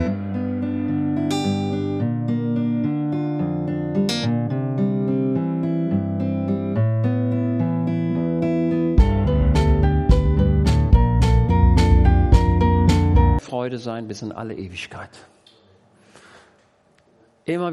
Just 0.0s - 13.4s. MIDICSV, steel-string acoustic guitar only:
0, 0, Header, 1, 2, 480
1, 0, Start_track
1, 0, Tempo, 557621
1, 50, Time_signature, 4, 2, 24, 8
1, 11524, End_track
2, 0, Start_track
2, 0, Title_t, "Steel-string acoustic guitar"
2, 0, Program_c, 0, 25
2, 48, Note_on_c, 0, 43, 53
2, 293, Note_on_c, 0, 59, 32
2, 536, Note_on_c, 0, 62, 37
2, 759, Note_on_c, 0, 50, 35
2, 1002, Note_on_c, 0, 64, 38
2, 1123, Note_off_c, 0, 64, 0
2, 1123, Note_on_c, 0, 67, 32
2, 1230, Note_off_c, 0, 43, 0
2, 1240, Note_on_c, 0, 43, 43
2, 1473, Note_off_c, 0, 62, 0
2, 1483, Note_on_c, 0, 62, 40
2, 1696, Note_off_c, 0, 43, 0
2, 1698, Note_off_c, 0, 62, 0
2, 1703, Note_off_c, 0, 59, 0
2, 1720, Note_on_c, 0, 46, 42
2, 1726, Note_off_c, 0, 67, 0
2, 1964, Note_on_c, 0, 58, 42
2, 2203, Note_on_c, 0, 62, 38
2, 2431, Note_off_c, 0, 50, 0
2, 2441, Note_on_c, 0, 50, 43
2, 2446, Note_off_c, 0, 46, 0
2, 2689, Note_on_c, 0, 65, 39
2, 2920, Note_on_c, 0, 41, 45
2, 3153, Note_off_c, 0, 62, 0
2, 3163, Note_on_c, 0, 62, 44
2, 3394, Note_off_c, 0, 58, 0
2, 3398, Note_on_c, 0, 55, 44
2, 3518, Note_off_c, 0, 55, 0
2, 3518, Note_on_c, 0, 58, 39
2, 3619, Note_off_c, 0, 41, 0
2, 3620, Note_off_c, 0, 62, 0
2, 3623, Note_off_c, 0, 65, 0
2, 3638, Note_on_c, 0, 46, 50
2, 3646, Note_off_c, 0, 58, 0
2, 3857, Note_off_c, 0, 46, 0
2, 3875, Note_on_c, 0, 48, 57
2, 4113, Note_on_c, 0, 55, 42
2, 4369, Note_on_c, 0, 60, 37
2, 4605, Note_off_c, 0, 50, 0
2, 4606, Note_off_c, 0, 48, 0
2, 4608, Note_on_c, 0, 52, 42
2, 4846, Note_on_c, 0, 64, 42
2, 5086, Note_on_c, 0, 43, 45
2, 5324, Note_off_c, 0, 60, 0
2, 5335, Note_on_c, 0, 60, 48
2, 5566, Note_off_c, 0, 55, 0
2, 5577, Note_on_c, 0, 55, 38
2, 5783, Note_off_c, 0, 43, 0
2, 5785, Note_off_c, 0, 52, 0
2, 5788, Note_off_c, 0, 60, 0
2, 5815, Note_on_c, 0, 45, 62
2, 5817, Note_off_c, 0, 55, 0
2, 6058, Note_on_c, 0, 59, 42
2, 6288, Note_off_c, 0, 64, 0
2, 6298, Note_on_c, 0, 64, 49
2, 6538, Note_on_c, 0, 52, 48
2, 6765, Note_off_c, 0, 64, 0
2, 6775, Note_on_c, 0, 64, 47
2, 7015, Note_on_c, 0, 40, 47
2, 7017, Note_off_c, 0, 45, 0
2, 7239, Note_off_c, 0, 64, 0
2, 7249, Note_on_c, 0, 64, 56
2, 7486, Note_off_c, 0, 59, 0
2, 7496, Note_on_c, 0, 59, 39
2, 7708, Note_off_c, 0, 59, 0
2, 7709, Note_off_c, 0, 52, 0
2, 7727, Note_off_c, 0, 40, 0
2, 7730, Note_on_c, 0, 43, 63
2, 7733, Note_off_c, 0, 64, 0
2, 7981, Note_on_c, 0, 59, 43
2, 8211, Note_on_c, 0, 67, 41
2, 8456, Note_on_c, 0, 62, 43
2, 8684, Note_off_c, 0, 67, 0
2, 8694, Note_on_c, 0, 67, 49
2, 8915, Note_off_c, 0, 43, 0
2, 8925, Note_on_c, 0, 43, 57
2, 9164, Note_on_c, 0, 45, 59
2, 9170, Note_off_c, 0, 43, 0
2, 9385, Note_off_c, 0, 67, 0
2, 9386, Note_off_c, 0, 62, 0
2, 9388, Note_off_c, 0, 59, 0
2, 9405, Note_off_c, 0, 45, 0
2, 9408, Note_on_c, 0, 46, 56
2, 9655, Note_on_c, 0, 58, 56
2, 9889, Note_on_c, 0, 65, 47
2, 10125, Note_on_c, 0, 62, 49
2, 10360, Note_off_c, 0, 65, 0
2, 10370, Note_on_c, 0, 65, 52
2, 10598, Note_off_c, 0, 62, 0
2, 10609, Note_on_c, 0, 62, 53
2, 10841, Note_off_c, 0, 58, 0
2, 10851, Note_on_c, 0, 58, 58
2, 11082, Note_on_c, 0, 50, 61
2, 11085, Note_off_c, 0, 46, 0
2, 11298, Note_off_c, 0, 62, 0
2, 11298, Note_off_c, 0, 65, 0
2, 11299, Note_off_c, 0, 58, 0
2, 11318, Note_on_c, 0, 46, 54
2, 11524, Note_off_c, 0, 46, 0
2, 11524, Note_off_c, 0, 50, 0
2, 11524, End_track
0, 0, End_of_file